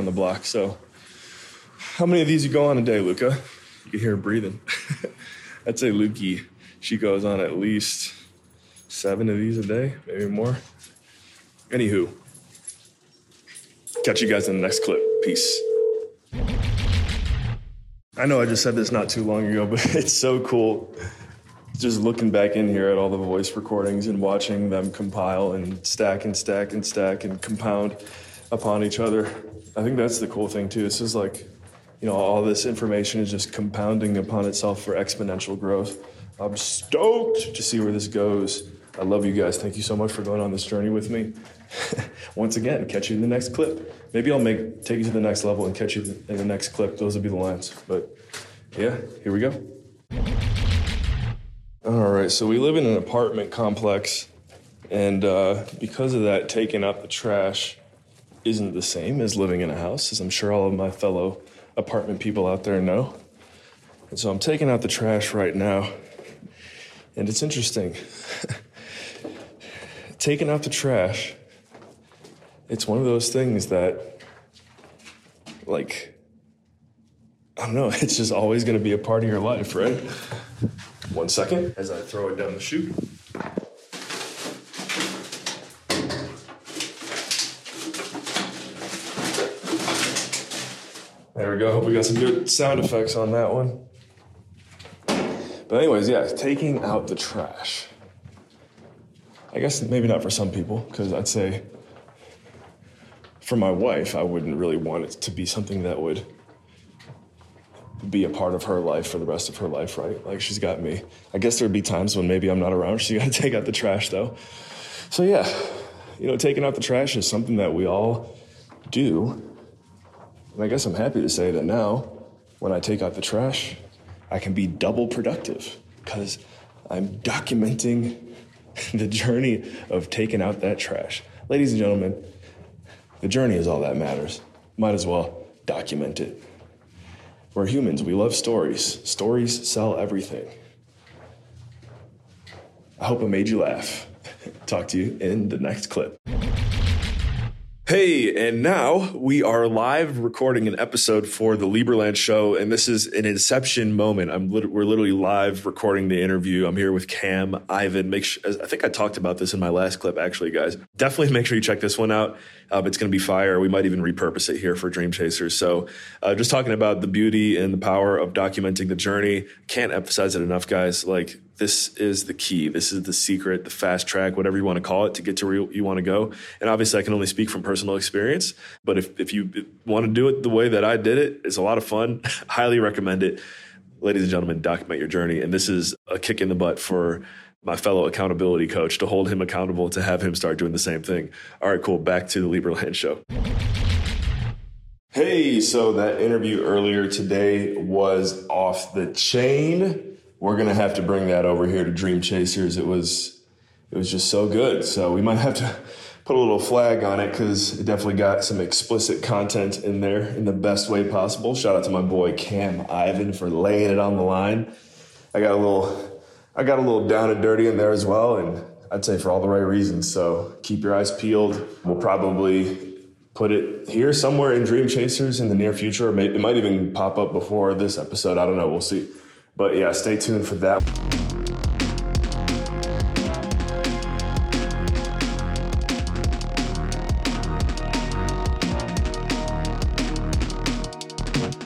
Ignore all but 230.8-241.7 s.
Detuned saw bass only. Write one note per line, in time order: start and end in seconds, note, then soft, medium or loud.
230.80 231.28 F1 loud
231.30 231.62 F1 loud
231.64 232.14 F1 loud
232.15 232.65 F1 loud
232.66 233.16 G#1 loud
233.51 234.01 F1 loud
234.02 234.35 F1 loud
234.37 234.86 F1 loud
234.88 235.37 F1 loud
235.39 235.89 F1 medium
236.07 236.23 F1 medium
236.24 236.74 D#1 loud
236.75 237.08 D#1 loud
237.09 237.59 D#1 loud
237.60 238.10 D#1 loud
238.12 238.61 F#1 loud
238.97 239.47 D#1 loud
239.48 239.81 D#1 loud
239.82 240.32 D#1 loud
240.33 240.83 D#1 loud
241.18 241.34 D#1 loud